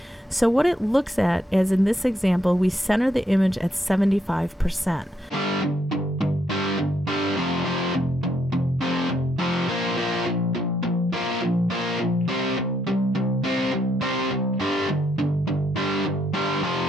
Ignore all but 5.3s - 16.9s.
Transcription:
\new Staff \with { instrumentName = "Overdriven electric guitar" } { \clef bass \time 4/4 \key g \minor \tempo 4 = 104 <g, d g>8 <g, d>8 <g, d>8 <g, d>8 <g, d g>8 <g, d>8 <g, d g>8 <f, c f>8 | <f, c f>8 <f, c>8 <f, c>8 <f, c>8 <f, c f>8 <f, c>8 <f, c f>8 <bes, f bes>8 | <bes, f bes>8 <bes, f>8 <bes, f>8 <bes, f>8 <bes, f bes>8 <bes, f>8 <bes, f bes>8 <bes, f>8 | <c g c'>8 <c g>8 <c g>8 <c g>8 <c g c'>8 <c g>8 <c g c'>8 <c g>8 |
<g, d g>8 <g, d>8 <g, d>8 <g, d>8 <g, d g>8 <g, d>8 <g, d g>8 <f, c f>8 | }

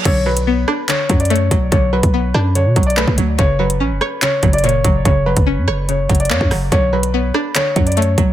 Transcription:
<<
  \new Staff \with { instrumentName = "Grand piano" } { \time 4/4 \key b \minor \tempo 4 = 144 cis''8 b'4. cis''8. d''16 cis''4 | cis''8 b'4. cis''8. d''16 b'8 r8 | cis''8 b'4. cis''8. d''16 cis''4 | cis''8 b'4. cis''8. d''16 cis''8 r8 |
cis''8 b'4. cis''8. d''16 cis''4 | }
  \new Staff \with { instrumentName = "Synth pluck" } { \clef bass \time 4/4 \key b \minor d8 fis8 b8 d'8 d8 fis8 a8 fis8 | d8 fis8 b8 d'8 d8 fis8 a8 fis8 | cis8 fis8 cis'8 cis''8 cis8 fis8 ais,8 fis8 | cis8 fis8 cis'8 cis''8 cis8 fis8 ais8 fis8 |
d8 fis8 b8 d'8 d8 fis8 a8 fis8 | }
  \new Staff \with { instrumentName = "808-style bass" } { \clef bass \time 4/4 \key b \minor b,,4. r4 fis,4 b,,8 | b,,8. b,,8. fis,8. b,16 b,,8. d,16 d,8 | fis,,4 ais,,16 fis,,16 r4 fis,,4 fis,,8 | fis,,8. fis,,8 fis,16 fis,,4 fis,,8 fis,16 fis,16 fis,,8 |
b,,4. r4 fis,4 b,,8 | }
  \new DrumStaff \with { instrumentName = "Drums" } \drummode { \time 4/4 <cymc hh bd>8. hh16 r8 ss8 <hc hh>8 <hh bd>16 hh32 hh32 hh32 hh16. <hh bd>8 | <hh bd>8. <hh bd>16 r8 ss8 \tuplet 3/2 { hh16 r16 r16 <hh bd>16 hh16 hh16 } hc16 bd16 hh8 | <hh bd>8. hh16 r8 ss8 <hc hh>8 <hh bd>16 hh32 hh32 hh32 hh16. <hh bd>8 | <hh bd>8. <hh bd>16 r8 ss8 hh8 <hh bd>32 hh32 hh32 hh32 hc16 bd16 <hho ss>8 |
<hh bd>8. hh16 r8 ss8 <hc hh>8 <hh bd>16 hh32 hh32 hh32 hh16. <hh bd>8 | }
>>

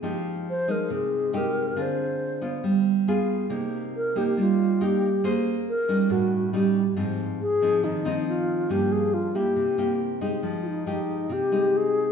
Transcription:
<<
  \new Staff \with { instrumentName = "Alto flute" } { \time 4/4 \key c \phrygian \tempo 4 = 138 r4 c''8 bes'8 aes'4 bes'4 | c''2 r2 | r4 bes'8 g'8 f'4 g'4 | r4 bes'4 ges'4 g'4 |
r4 aes'4 ees'4 f'4 | g'8 aes'8 f'8 g'4. r4 | \key f \minor r16. f'32 ees'8 ees'4 g'4 aes'4 | }
  \new Staff \with { instrumentName = "Nylon-string guitar" } { \time 4/4 \key c \phrygian << { <aes ees' g'>4 r8 <aes ees'>4. <aes ees' g'>4 | <c' f' aes'>4. <ces' f'>4. <b f' aes'>4 | <bes ees' g'>4. <bes ees' g'>4. <bes ees' g'>8 r8 | <des' aes' c''>4. <g des' ees'>4. <g cis' dis'>8 r8 |
<f c' ees'>4 r8 <f c' ees'>4 <f c' ees'>4. | <f bes des'>4. <bes fes' g'>4 <bes e' g'>4 <aes ees' g'>8~ | \key f \minor <aes ees' g'>4 <aes ees' g'>4. <aes ees'>4. | } \\ { f2 c2 | d2 g2 | c2 g2 | bes2 a,2 |
aes,2 ees2 | g,2 c2 | f2 c2 | } >> }
>>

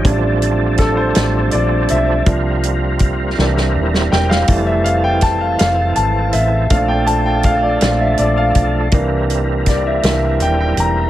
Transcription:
<<
  \new Staff \with { instrumentName = "Grand piano" } { \time 6/8 \key f \major \tempo 4. = 54 r4 a'16 c''8. d''8 e''8~ | e''2 r8 g''16 f''16~ | f''16 e''16 f''16 g''16 a''16 f''16 f''8 a''8 e''8 | f''16 g''16 a''16 g''16 f''16 d''16 f''16 e''16 d''16 f''8.~ |
f''16 r8. d''16 e''16 e''8 g''16 g''16 bes''8 | }
  \new Staff \with { instrumentName = "Grand piano" } { \time 6/8 \key f \major <g a d'>4. <g a d'>8 r4 | <f bes d'>4. <e bes d'>4. | <e g a>2. | <a c' d'>4. <a c' d'>8 r4 |
<e bes d'>4. <e bes d'>8 r4 | }
  \new Staff \with { instrumentName = "Tonewheel organ" } { \time 6/8 \key f \major <f c' d' aes' a'>2. | <g c' f' bes'>4. <g c' e' a' bes'>4. | <e c' a'>2. | <f a d' a'>2. |
<g c' ees' e' bes'>2. | }
  \new Staff \with { instrumentName = "Fingered electric bass" } { \clef bass \time 6/8 \key f \major a,,4. a,,8 bes,,8 b,,8 | c,4. c,8 ees,,8 e,,8 | f,,4. f,,8 aes,,8 a,,8 | bes,,4. bes,,8 bes,,8 b,,8 |
c,4. c,8 ees,,8 e,,8 | }
  \new DrumStaff \with { instrumentName = "Drums" } \drummode { \time 6/8 <hh bd>8 hh8 <hh bd sn>8 <hh sn>8 hh8 hh8 | <hh bd>8 hh8 <hh bd>8 sn16 sn8 sn16 sn16 sn16 | <hh bd>8 hh8 <hh bd sn>8 <hh sn>8 hh8 hh8 | <hh bd>8 hh8 <hh bd>8 <hh sn>8 hh8 <hh bd>8 |
<hh bd>8 hh8 <hh bd sn>8 <hh sn>8 hh8 hh8 | }
>>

